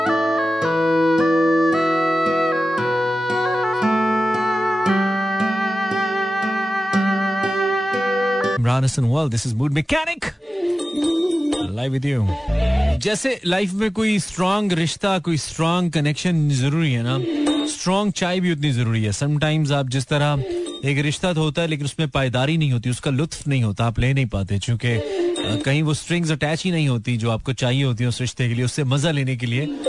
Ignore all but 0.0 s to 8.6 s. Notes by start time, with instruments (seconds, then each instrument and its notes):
Already playing: steel-string acoustic guitar A2 C#4 A4
0.06 steel-string acoustic guitar E4, bagpipes D5 F#5
0.38 bagpipes C#5
0.62 steel-string acoustic guitar E3, bagpipes B4
1.18 steel-string acoustic guitar B3, bagpipes D5
1.72 steel-string acoustic guitar F#4, bagpipes E5
2.26 steel-string acoustic guitar B3
2.52 bagpipes C#5
2.78 steel-string acoustic guitar B2, bagpipes B4
3.30 steel-string acoustic guitar F#4
3.46 bagpipes C#5
3.55 bagpipes B4
3.64 bagpipes A4
3.74 bagpipes B4
3.82 steel-string acoustic guitar A3, bagpipes A4
4.34 steel-string acoustic guitar F#4
4.86 steel-string acoustic guitar G3, bagpipes G4
5.40 steel-string acoustic guitar A3
5.91 steel-string acoustic guitar G4
6.42 steel-string acoustic guitar A3
6.93 steel-string acoustic guitar G3
7.43 steel-string acoustic guitar G4
7.93 steel-string acoustic guitar B3
8.41 steel-string acoustic guitar G4, bagpipes D5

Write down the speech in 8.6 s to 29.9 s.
Imran Hasan world this is mood mechanic live with you जैसे लाइफ में कोई स्ट्रॉन्ग रिश्ता, कोई स्ट्रॉन्ग कनेक्शन ज़रूरी है ना? स्ट्रॉन्ग चाय भी उतनी ज़रूरी है। समटाइम्स आप जिस तरह एक रिश्ता तो होता है, लेकिन उसमें पायदारी नहीं होती, उसका लुत्फ नहीं होता, आप ले नहीं पाते क्योंकि कहीं वो स्ट्रिंग्स अटैच ही नहीं होती, जो आपको चाहिए होती है उस रिश्ते के लिए, उससे मज़ा लेने के लिए।